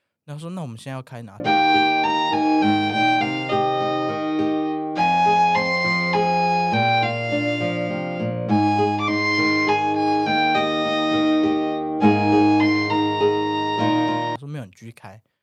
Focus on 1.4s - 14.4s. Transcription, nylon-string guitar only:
1.44 2.61 D#2 medium
1.44 2.31 D#3 medium
1.44 3.18 A#3 medium
1.44 2.03 D#4 medium
1.44 1.74 G4 medium
1.74 3.17 G4 medium
2.04 3.17 D#4 medium
2.32 4.08 D#3 medium
2.62 2.91 G#2 medium
2.92 3.20 A#2 medium
3.20 4.09 C3 medium
3.52 4.38 G4 medium
3.80 4.94 D#4 medium
4.09 4.97 D#3 medium
4.39 4.94 G4 medium
4.97 6.69 F2 medium
5.26 6.13 G#4 medium
5.55 6.69 C4 medium
5.84 6.69 F3 medium
6.15 6.70 G#4 medium
6.72 7.90 A#2 medium
7.02 8.46 F4 medium
7.32 8.46 D4 medium
7.60 8.45 F3 medium
7.90 8.19 C3 medium
8.19 8.49 A#2 medium
8.48 10.21 G#2 medium
8.78 9.66 G#4 medium
9.08 10.84 D#4 medium
9.38 11.12 D#3 medium
9.67 10.22 G#4 medium
10.26 12.01 D#2 medium
10.55 11.42 G4 medium
10.84 11.98 D#4 medium
11.13 12.01 D#3 medium
11.43 11.98 G4 medium
12.01 13.74 G#2 medium
12.01 12.89 D#3 medium
12.01 13.79 A#3 medium
12.01 12.60 D#4 medium
12.01 12.31 G#4 medium
12.32 13.19 G#4 medium
12.61 13.75 D#4 medium
12.90 13.77 D#3 medium
13.20 13.75 G#4 medium
13.78 14.35 A#2 medium
13.78 14.36 D#3 medium
13.78 14.34 A#3 medium
13.78 14.34 D#4 medium
13.78 14.06 F4 medium
14.07 14.33 F4 medium

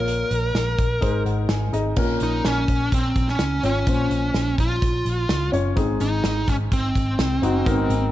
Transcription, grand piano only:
0.00 0.51 A#2 medium
0.00 0.62 F4 medium
0.00 0.62 A#4 medium
0.00 0.62 C#5 medium
1.01 1.69 G#2 medium
1.01 1.61 D#4 medium
1.01 1.61 G#4 medium
1.01 1.61 C5 medium
1.26 1.48 F#5 medium
1.50 1.94 G#5 medium
1.72 1.93 D#4 medium
1.72 1.93 G#4 medium
1.72 1.93 D#5 medium
1.97 2.65 A#2 medium
1.97 2.75 C#4 medium
1.97 2.76 F4 medium
1.97 2.76 A#4 medium
3.63 3.83 C#4 medium
3.63 3.83 F4 medium
3.63 3.84 C#5 medium
3.87 4.55 A#2 medium
3.87 4.65 C#4 medium
3.87 4.66 F4 medium
3.87 4.66 C5 medium
5.52 5.72 C#4 medium
5.52 5.73 F4 medium
5.52 5.73 C#5 loud
5.76 6.44 G#2 medium
5.76 6.55 C4 medium
5.76 6.55 D#4 medium
5.76 6.55 G#4 loud
7.42 7.62 C4 medium
7.42 7.62 D#4 medium
7.42 7.63 F#4 medium
7.66 8.12 G#2 medium
7.66 7.72 B3 medium
7.66 8.12 D#4 medium
7.66 8.12 A#4 medium
7.71 8.12 C4 medium

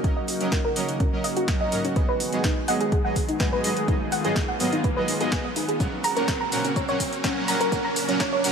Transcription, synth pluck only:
0.04 0.09 F#4 medium
0.17 0.25 D#5 medium
0.41 0.52 C#4 medium
0.52 0.57 A#4 medium
0.65 0.73 A#4 loud
1.00 1.09 C#4 medium
1.24 1.29 D#5 loud
1.37 1.41 F#4 loud
1.48 1.53 F#4 medium
1.61 1.69 D#5 medium
1.85 1.96 C#4 medium
1.96 2.01 B4 medium
2.09 2.17 B4 loud
2.44 2.53 D#4 medium
2.68 2.73 F#5 loud
2.81 2.85 G#4 loud
2.92 2.97 G#4 medium
3.05 3.13 F#5 medium
3.29 3.40 D#4 medium
3.40 3.45 B4 medium
3.53 3.61 B4 loud
3.88 3.97 D#4 medium
4.12 4.17 F#5 loud
4.25 4.29 G#4 loud
4.36 4.41 G#4 medium
4.49 4.57 F#5 medium
4.73 4.84 D#4 medium
4.84 4.89 B4 medium
4.97 5.05 B4 loud
5.21 5.29 G#4 loud
5.32 5.37 G#4 medium
5.45 5.53 D#5 medium
5.56 5.65 D#4 medium
5.69 5.80 G#4 medium
5.80 5.89 C#4 medium
6.04 6.09 A#5 loud
6.17 6.21 A#4 loud
6.28 6.33 A#4 medium
6.41 6.49 A#5 medium
6.65 6.76 C#4 medium
6.76 6.81 C#5 medium
6.89 6.97 C#5 loud
7.24 7.33 C#4 medium
7.48 7.53 A#5 loud
7.61 7.65 A#4 loud
7.72 7.77 A#4 medium
7.85 7.93 A#5 medium
8.09 8.20 C#4 medium
8.20 8.25 C#5 medium
8.33 8.41 C#5 loud

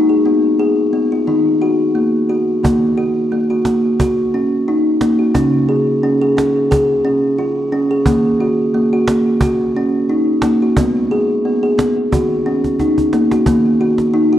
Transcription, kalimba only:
0.00 1.25 G#3 medium
0.00 0.10 D#4 medium
0.10 0.25 G#4 medium
0.26 0.60 B3 medium
0.59 0.93 G#4 medium
0.93 1.12 B3 medium
1.12 1.28 F4 medium
1.27 2.60 D#3 medium
1.27 1.61 D#4 medium
1.62 1.96 F#4 medium
1.95 2.29 A#3 medium
2.29 2.63 F#4 medium
2.63 5.31 D#3 medium
2.63 2.98 A#3 medium
2.97 3.31 F#4 medium
3.32 3.50 A#3 medium
3.50 3.65 F#4 medium
3.66 3.99 A#3 medium
4.01 4.34 F#4 medium
4.34 4.68 C#4 medium
4.68 5.01 D#4 medium
5.01 5.20 A#3 medium
5.19 5.35 F#4 medium
5.35 8.02 C#3 medium
5.35 5.69 C#4 medium
5.69 6.03 G#4 medium
6.03 6.21 C#4 medium
6.21 6.37 G#4 medium
6.37 6.71 C#4 medium
6.71 7.05 G#4 medium
7.05 7.38 C#4 medium
7.38 7.72 F4 medium
7.72 7.91 C#4 medium
7.91 8.06 G#4 medium
8.06 10.73 D#3 medium
8.06 8.40 A#3 medium
8.41 8.74 F#4 medium
8.74 8.93 A#3 medium
8.93 9.08 F#4 medium
9.08 9.42 A#3 medium
9.42 9.76 F#4 medium
9.76 10.10 C#4 medium
10.09 10.43 D#4 medium
10.43 10.62 A#3 medium
10.62 10.77 F#4 medium
10.77 12.09 G#3 medium
10.77 11.11 B3 medium
11.11 11.44 G#4 medium
11.45 11.63 B3 medium
11.63 11.78 G#4 medium
11.78 12.12 B3 medium
12.12 13.44 D#3 medium
12.12 12.45 F#4 medium
12.46 12.79 C#4 medium
12.80 13.13 D#4 medium
13.13 13.31 A#3 medium
13.32 13.47 F#4 medium
13.47 14.39 D#3 medium
13.47 13.80 A#3 medium
13.81 14.14 F#4 medium
14.14 14.32 D#4 medium
14.33 14.39 F#4 medium

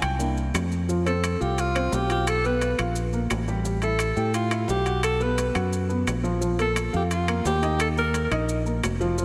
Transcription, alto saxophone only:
1.07 1.43 A4 medium
1.42 1.61 G4 medium
1.60 1.96 F4 medium
1.94 2.10 G4 medium
2.12 2.30 G4 medium
2.28 2.47 A4 loud
2.46 2.80 B4 medium
3.84 4.31 A4 medium
4.35 4.67 F4 medium
4.70 5.02 G4 medium
5.04 5.24 A4 loud
5.22 5.56 B4 medium
6.61 6.92 A4 medium
6.96 7.04 G4 medium
7.13 7.44 F4 medium
7.46 7.78 G4 loud
7.81 7.89 A4 medium
7.98 8.30 A#4 medium

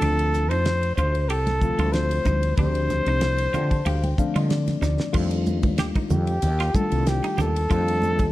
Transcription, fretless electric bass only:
0.02 0.52 D2 medium
0.52 0.91 F2 medium
0.97 1.29 D2 medium
1.29 1.71 C2 medium
1.79 2.18 D2 medium
2.26 2.53 D2 medium
2.58 2.99 D2 medium
3.06 3.46 C2 medium
3.54 3.81 D3 medium
3.86 4.13 D2 medium
4.35 4.75 D3 medium
4.82 4.97 D2 medium
5.14 5.64 F2 medium
5.64 5.91 D#2 medium
6.10 6.38 F2 medium
6.43 6.70 D#2 medium
6.92 7.19 C2 medium
7.39 7.66 D#2 medium
7.71 8.19 F2 loud
8.19 8.31 D#2 medium

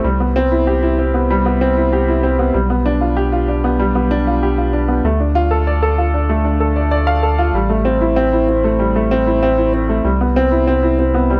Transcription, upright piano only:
0.04 0.19 G3 medium
0.20 0.35 B3 medium
0.36 0.51 C4 loud
0.52 0.66 E4 medium
0.67 0.82 G4 medium
0.82 0.98 E4 medium
0.99 1.07 C4 medium
1.14 1.29 B3 medium
1.30 1.45 G3 medium
1.46 1.60 B3 medium
1.61 1.76 C4 loud
1.77 1.92 E4 medium
1.93 2.07 G4 medium
2.08 2.23 E4 medium
2.23 2.32 C4 medium
2.39 2.54 B3 medium
2.54 2.69 G3 medium
2.70 2.85 B3 medium
2.86 3.01 D4 loud
3.01 3.16 F4 medium
3.17 3.32 G4 medium
3.32 3.47 F4 medium
3.48 3.57 D4 medium
3.64 3.79 B3 medium
3.79 3.94 G3 medium
3.95 4.10 B3 medium
4.11 4.26 D4 loud
4.27 4.42 F4 medium
4.43 4.57 G4 medium
4.58 4.73 F4 medium
4.73 4.82 D4 medium
4.88 5.04 B3 medium
5.05 5.20 A3 medium
5.20 5.35 D4 medium
5.35 5.50 F4 loud
5.51 5.66 A4 medium
5.67 5.82 D5 medium
5.82 5.98 A4 medium
5.98 6.07 F4 medium
6.14 6.29 D4 medium
6.29 6.44 A3 medium
6.45 6.60 D4 medium
6.60 6.75 A4 medium
6.76 6.90 D5 medium
6.91 7.01 D5 medium
7.07 7.22 F5 medium
7.23 7.38 A4 medium
7.39 7.54 F4 medium
7.55 7.70 G3 medium
7.70 7.85 A3 medium
7.85 8.00 C4 medium
8.01 8.16 E4 medium
8.16 8.26 C4 loud
8.33 8.48 E4 medium
8.49 8.57 C4 medium
8.64 8.79 A3 medium
8.79 8.94 G3 medium
8.96 9.10 A3 medium
9.11 9.26 C4 loud
9.27 9.42 E4 medium
9.43 9.51 C4 loud
9.58 9.73 E4 medium
9.74 9.83 C4 medium
9.89 10.04 A3 medium
10.05 10.19 G3 medium
10.21 10.35 B3 medium
10.36 10.51 C4 loud
10.52 10.67 E4 medium
10.67 10.76 C4 loud
10.83 10.98 E4 medium
10.99 11.08 C4 medium
11.14 11.29 B3 medium
11.30 11.39 G3 medium

